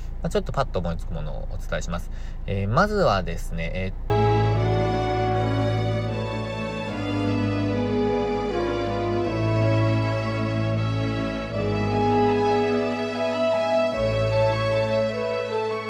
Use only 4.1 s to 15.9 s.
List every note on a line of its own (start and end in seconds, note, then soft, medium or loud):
4.10 6.85 A1 medium
4.10 4.54 A2 medium
4.10 6.84 A2 medium
4.10 4.34 C#4 soft
4.10 4.56 E4 medium
4.10 4.59 E4 soft
4.10 4.56 G#4 medium
4.10 6.62 A4 soft
4.10 4.59 C#5 medium
4.10 4.55 E5 medium
4.10 4.59 E5 soft
4.10 6.93 A5 soft
4.16 4.59 E3 soft
4.16 4.56 C#5 medium
4.35 4.59 C#4 soft
4.54 5.68 A2 medium
4.54 6.92 A2 medium
4.54 5.33 D4 medium
4.54 6.46 F#4 medium
4.54 5.33 D5 medium
4.58 5.35 F#5 medium
4.76 6.69 B3 soft
4.95 6.31 D4 soft
5.14 6.92 F#4 soft
5.33 5.73 C#4 medium
5.33 6.12 B4 soft
5.33 6.10 D5 medium
5.33 6.11 F#5 medium
5.54 5.92 D5 soft
5.72 6.12 B3 medium
5.72 6.93 F#5 soft
5.93 7.91 D5 soft
6.11 6.49 A3 medium
6.11 7.72 B4 soft
6.11 6.88 C#5 medium
6.11 6.88 A5 medium
6.32 7.30 D4 soft
6.50 6.88 A3 medium
6.50 6.93 A3 soft
6.70 7.08 B3 soft
6.89 9.21 G#1 medium
6.89 9.21 G#2 medium
6.89 9.28 G#2 medium
6.89 8.46 B3 medium
6.89 7.69 D4 medium
6.89 8.46 B4 medium
6.89 7.31 F5 medium
7.10 9.04 B3 soft
7.31 8.67 D4 soft
7.31 7.72 E5 medium
7.53 9.29 F4 soft
7.71 8.49 G#4 medium
7.71 8.47 B4 soft
7.71 9.25 D5 medium
7.92 8.28 D5 soft
8.12 9.29 F5 soft
8.30 9.29 D5 soft
8.48 8.88 C#4 medium
8.48 9.26 F4 medium
8.48 9.23 B4 medium
8.48 9.28 B4 soft
8.68 9.29 D4 soft
8.86 9.28 G#3 soft
8.86 9.26 B3 medium
9.06 9.28 B3 soft
9.24 11.50 A1 medium
9.24 11.56 A2 medium
9.24 11.51 A2 medium
9.24 9.62 A3 medium
9.24 11.16 E4 medium
9.24 10.00 C#5 medium
9.24 10.74 E5 medium
9.43 11.35 A3 soft
9.62 10.97 C#4 soft
9.62 10.77 C#4 medium
9.81 12.09 E4 soft
10.01 10.77 A4 soft
10.01 10.76 C#5 medium
10.20 10.57 C#5 soft
10.39 12.71 E5 medium
10.58 11.57 C#5 soft
10.78 11.53 C#4 medium
10.78 11.57 A4 medium
10.78 11.53 C#5 medium
10.78 11.54 E5 medium
10.98 11.58 C#4 soft
11.16 11.57 E3 soft
11.36 11.57 A3 soft
11.53 12.17 G#1 medium
11.53 12.17 G#2 medium
11.53 13.97 G#2 medium
11.53 13.89 B3 medium
11.53 13.11 G#4 loud
11.53 11.71 D5 medium
11.53 15.89 E5 medium
11.73 13.72 B3 soft
11.73 11.92 E5 medium
11.91 13.32 D4 soft
11.91 12.10 G#5 medium
12.10 14.49 E4 medium
12.10 12.30 B5 medium
12.30 13.12 B4 medium
12.30 12.51 G#5 medium
12.50 12.92 D5 medium
12.50 12.72 E5 medium
12.72 12.94 D5 medium
12.72 15.09 E5 medium
12.93 13.97 D5 soft
12.93 13.15 E5 medium
13.13 13.96 B4 medium
13.13 13.94 E5 medium
13.13 13.35 G#5 medium
13.33 13.96 D4 soft
13.33 13.54 B5 soft
13.53 13.96 G#3 medium
13.53 13.74 G#5 medium
13.73 13.96 B3 soft
13.73 13.94 E5 medium
13.91 14.58 A1 medium
13.91 15.89 A2 medium
13.91 14.58 A2 medium
13.91 15.89 A3 medium
13.91 15.08 C#5 medium
13.91 14.12 C#5 medium
14.12 15.89 A3 soft
14.12 14.33 E5 medium
14.31 15.69 C#4 soft
14.31 14.52 A5 medium
14.50 15.89 E4 soft
14.50 14.72 C#6 medium
14.70 15.49 A4 medium
14.70 14.91 A5 medium
14.91 15.29 C#5 soft
14.91 15.11 E5 medium
15.10 15.52 B4 medium
15.10 15.31 C#5 soft
15.10 15.89 E5 soft
15.31 15.89 C#5 soft
15.31 15.51 E5 medium
15.50 15.89 A4 medium
15.50 15.71 A5 medium
15.70 15.89 C#4 soft
15.70 15.89 C#6 soft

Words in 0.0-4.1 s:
まあ、ちょっとパッと思いつくものをお伝えします。えー、まずはですね、え、っ